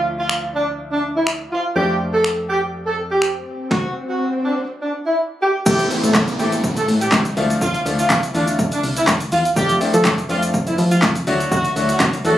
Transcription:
Already playing: D2 F3 A3 D4 E4
0.18 F4
0.29 finger snap
0.54 D4
0.91 D4
1.16 E4
1.27 finger snap
1.51 F4
1.75 F2 F3 A3 C4 D4 G4, swell
2.13 A4
2.24 finger snap
2.49 G4
2.86 A4
3.10 G4
3.22 finger snap
3.70 F#4, kick, snare
4.09 F#4
4.44 D4
4.81 D4
5.06 E4
5.42 G4
5.66 A1 E3 A3 C4 E4 G4 A4, kick, crash, downlifter, shaker
5.79 closed hi-hat, shaker
5.91 E3 A3 C4 E4 G4, open hi-hat, shaker
6.04 A2 A4, closed hi-hat, shaker
6.14 A1, kick, snare, clap, shaker
6.28 closed hi-hat, shaker
6.39 A1 E3 A3 C4 E4 G4 A4, open hi-hat, shaker
6.52 closed hi-hat, shaker
6.64 kick, shaker
6.77 A1 A4, closed hi-hat, shaker
6.88 A2, open hi-hat, shaker
7.01 G4, closed hi-hat, shaker
7.12 A1, kick, snare, clap, shaker
7.25 closed hi-hat, shaker
7.37 D2 F3 A3 D4 E4 F4, open hi-hat, shaker
7.50 closed hi-hat, shaker
7.61 D2 F4, kick, shaker
7.74 closed hi-hat, shaker
7.86 D2 F3 A3 D4 E4 F4, open hi-hat, shaker
7.99 F4, closed hi-hat, shaker
8.10 kick, snare, clap, shaker
8.23 closed hi-hat, shaker
8.34 E2 D3 A3 D4 E4 F4, open hi-hat, shaker
8.48 closed hi-hat, shaker
8.59 kick, shaker
8.72 D4, closed hi-hat, shaker
8.83 C2, open hi-hat, shaker
8.96 E4, closed hi-hat, shaker
9.07 D2, kick, snare, clap, shaker
9.20 closed hi-hat, shaker
9.32 E2 F4, open hi-hat, shaker
9.45 closed hi-hat, shaker
9.56 F2 F3 A3 C4 D4 F4 G4, kick, shaker
9.69 closed hi-hat, shaker
9.80 F3 A3 C4 D4 E4, open hi-hat, shaker
9.94 F3 A4, closed hi-hat, shaker
10.05 F2, kick, snare, clap, shaker
10.18 closed hi-hat, shaker
10.29 F2 F3 A3 C4 D4 F4, open hi-hat, shaker
10.43 closed hi-hat, shaker
10.54 kick, shaker
10.67 F2 E4, closed hi-hat, shaker
10.78 F3, open hi-hat, shaker
10.91 F4, closed hi-hat, shaker
11.02 F2, kick, snare, clap, shaker
11.15 closed hi-hat, shaker
11.27 D2 F#3 A3 D4 E4 F#4, open hi-hat, shaker
11.40 closed hi-hat, shaker
11.52 D2 F#4, kick, shaker
11.65 closed hi-hat, shaker
11.76 D2 F#3 A3 D4 E4 F#4, open hi-hat, shaker
11.89 F#4, closed hi-hat, shaker
12.00 kick, snare, clap, shaker
12.13 closed hi-hat, shaker
12.25 E2 F#3 A3 D4 E4 F#4 A4, open hi-hat, shaker

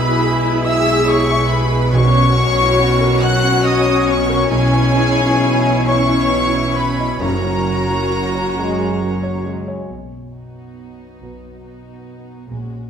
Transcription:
Already playing: B1 B2 G#3 E4 G#4 B4 E5 B5
0.01 F#4
0.23 G#4
0.45 B4
0.64 G#4 E5 E6
0.88 E4
1.08 G#4 C#5 C#6
1.31 E5
1.49 G#4 B4 B5
1.72 B4
1.92 B1 B2 F#3 C#4 F#4 C#5 C#6
2.16 C#4
2.38 F#4
2.59 E4
2.80 F#4
3.01 A#4
3.22 F#4 C#5 F#5 F#6
3.45 C#4
3.64 F#4 D#5 D#6
3.87 C#5
4.06 F#4 C#5 C#6
4.11 C#6
4.30 A#4
4.50 B1 B2 E3 E4 G#4 C#5 G#5
4.73 C#4
4.97 E4
5.18 D#4
5.42 E4
5.65 D#5
5.86 E4 C#5 C#6
6.11 C#4
6.33 E4
6.56 C#5
6.75 E4 B4 B5
6.99 D#5
7.20 F#1 F#2 F#3 C#4 F#4 A#4 C#5 A#5
7.44 C#4
7.68 F#4
7.89 E4
8.12 F#4
8.35 C#5
8.55 G#3 F#4
8.80 C#4
9.01 F#3 F#4
9.23 C#5
9.44 G#3 F#4
9.68 C#5
9.89 B1 B2
10.33 B3 D#4 F#4
11.20 B1 B2 F#4 B4
11.63 B3 D#4 F#4
12.50 A#1 A#2 G#3 C#4 F#4

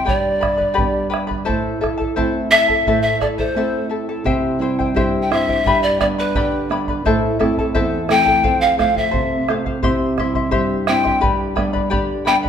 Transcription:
0.05 G2 G4 B4 D5 G5 B5, bombo low
0.40 B4 D5 G5 B5, bombo rim, bombo low
0.57 B4 D5 B5, bombo low
0.74 G3 G4 B4 D5 G5 B5
0.78 B3 D4, bombo low
1.10 B4 D5 G5 B5, bombo rim
1.27 B4 D5 B5, bombo low
1.45 A2 E4 A4 C5 E5 A5, bombo low
1.81 E4 A4 E5 A5, bombo rim, bombo low
1.98 E4 A4 A5, bombo low
2.16 A3 C4 E4 A4 C5 E5 A5, bombo low
2.51 E4 A4 E5 A5, bombo rim
2.68 E4 A4 A5, bombo low
2.86 A2 E4 A4 C5 E5 A5, bombo low
3.02 E5
3.20 E4 A4 D5 E5 A5, bombo rim, bombo low
3.38 E4 A4 C5 A5, bombo low
3.55 A3 C4 E4 A4 C5 E5 A5
3.89 E4 A4 E5 A5
4.09 E4 A4 A5
4.24 C3 E4 G4 C5 E5 G5, bombo low
4.59 G3 C4 E4 C5 E5 G5
4.79 E4 C5 G5, bombo low
4.94 G2 E4 G4 C5 E5 G5, bombo low
5.22 G5
5.30 G3 C4 E4 C5 E5 G5, bombo rim
5.48 E4 C5 G5, bombo low
5.64 G2 G4 B4 D5 G5 B5, bombo low
5.83 D5
5.99 G3 B3 D4 B4 D5 G5 B5, bombo rim, bombo low
6.19 B4 D5 B5
6.35 D3 G4 B4 D5 G5 B5, bombo low
6.69 G3 B3 D4 B4 D5 G5 B5, bombo rim
6.88 B4 D5 B5, bombo low
7.05 A2 E4 A4 C5 E5 A5, bombo low
7.39 A3 C4 E4 A4 E5 A5, bombo rim, bombo low
7.58 E4 A4 A5, bombo low
7.75 E2 E4 A4 C5 E5 A5, bombo low
8.09 A3 C4 E4 A4 E5 G5 A5, bombo rim
8.26 E4 A4 A5, bombo low
8.43 F2 A4 C5 F5, bombo low
8.61 F5
8.77 A3 C4 F4 A4 C5 F5, bombo rim, bombo low
8.95 C5 E5 F5, bombo low
9.11 C3 A4 C5, bombo low
9.49 A3 C4 F4 A4 C5 F5, bombo rim
9.66 C5 F5, bombo low
9.83 C3 E4 G4 C5 E5 C6, bombo low
10.18 G3 C4 E4 C5 E5 C6, bombo rim, bombo low
10.35 E4 E5 C6, bombo low
10.51 G2 E4 G4 C5 E5 C6, bombo low
10.87 G3 C4 E4 C5 E5 G5 C6, bombo rim
11.04 E4 E5 C6, bombo low
11.21 G2 G4 B4 D5 G5 B5, bombo low
11.56 G3 B3 D4 B4 D5 G5 B5, bombo rim, bombo low
11.73 B4 D5 B5, bombo low
11.90 D3 G4 B4 D5 G5 B5, bombo low
12.25 G3 B3 D4 B4 D5 G5 B5, bombo rim
12.43 B4 D5 B5, bombo low

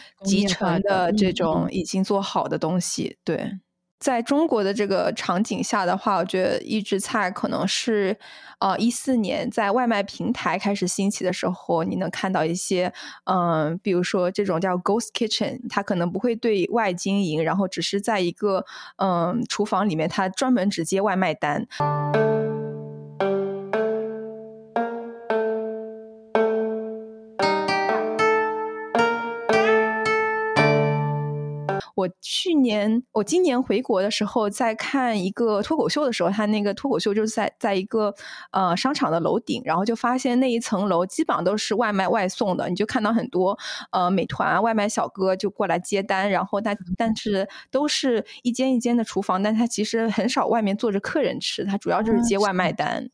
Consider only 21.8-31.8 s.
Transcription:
Already playing: D3 A3 D4 G4 A4
22.14 A3
23.20 G3
23.73 A3
24.76 A#3
25.30 A3
26.35 A3
27.39 G3 D#4
27.68 G4
27.89 A3
28.00 D#4
28.19 A4
28.95 A#3 A#4
29.49 A3 A4
30.05 A4
30.56 D3 A3 D5
31.69 G3

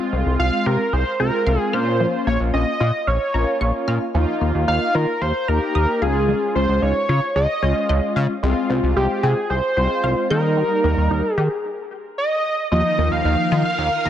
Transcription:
Already playing: G#3 C4 F4
0.13 C2 C4
0.26 C2
0.39 C2 F4 F5
0.66 C3 G4 A#4
0.93 C2 G#4 C5
1.20 C2 G#3 C4 F4 A#4 C5
1.47 C2 F5
1.59 G#4
1.73 A#2 A#3 C#4 F4 C5 F6
2.00 F3
2.27 A#1 A#3 C#5
2.40 A#1
2.53 A#1 C#4 D#5
2.80 A#2 F4
3.07 A#1 C#5 F5
3.34 A#1 A#3 C#4 F4 A#5
3.61 A#1 C#6
3.88 A#2 F6
4.14 D#2 F3 A#3 D#4 F4
4.41 D#2 A#3
4.55 D#2
4.68 D#2 D#4 F5
4.95 D#3 F4 A#4
5.21 D#2 C5 F5
5.48 D#2 A#3 D#4 G4 A#4 A#5
5.75 D#2 D#6
6.02 C#2 G#3 C#4 F4 G#4 F5
6.29 G#3
6.55 C#2 C#4 C5
6.69 C#2
6.82 C#2 D#4 C#5
7.09 C#3 F4
7.36 C#2 G#4 D#5
7.63 C#2 G#3 C#4 F4 C#5
7.89 C#2 D#5
8.16 C#3 F5
8.43 C2 G#3 C4 F4
8.70 C2 C4
8.83 C2
8.96 C2 F4 G4
9.23 C3 G4 G#4
9.50 C2 G#4 C5
9.77 C2 G#3 C4 F4 C5
10.04 C2 F5
10.30 D#3 G3 A#3 D#4 A#4 G6
10.57 G3
10.84 D#2 A#3
10.97 D#2
11.11 D#2 D#4
11.34 D#3 G4 G#4
12.18 D#5
12.71 D#2 D#3 F3 A#3 D#4 F4 A#4 D#5
12.98 D#2 A#3
13.12 D#2 F5
13.25 D#2 D#4
13.52 D#3 F4
13.65 F5
13.79 D#2 F5
14.05 D#2 A#5

